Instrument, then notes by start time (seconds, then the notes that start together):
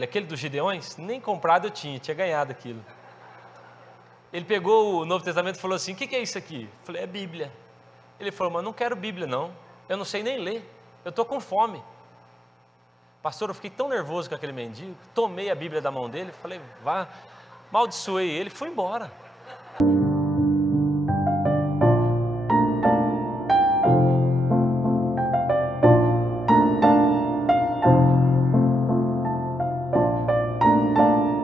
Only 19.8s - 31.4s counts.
grand piano
Already playing: G2 A#3 D4
20.01 D3
20.37 G2
20.72 D3
21.08 G2 G5
21.27 F5
21.45 D3 D5
21.81 A#1 A#2 F4 D5 A5
22.50 A3 A#3 D4 A#5
22.83 A3 A#3 D4 D5 F5 A5
23.50 G5
23.83 F1 F2 A4 C5 F5
24.50 A3 C4 F4
24.84 A3 C4 F4
25.17 G5
25.33 F5
25.49 D5
25.83 A#1 A#2 F4 D5 A5
26.48 A3 A#3 D4 A#5
26.82 A3 A#3 D4 D5 F5 A5
27.49 F5
27.82 F1 F2 C5 F5 A5
28.53 A3 C4 F4
28.89 A3 C4 F4
29.25 A5
29.60 F5
29.93 A#1 A#2 F4 D5 A5
30.28 D5
30.61 A3 A#3 D4 A#5
30.96 A3 A#3 D4 D5 F5 A5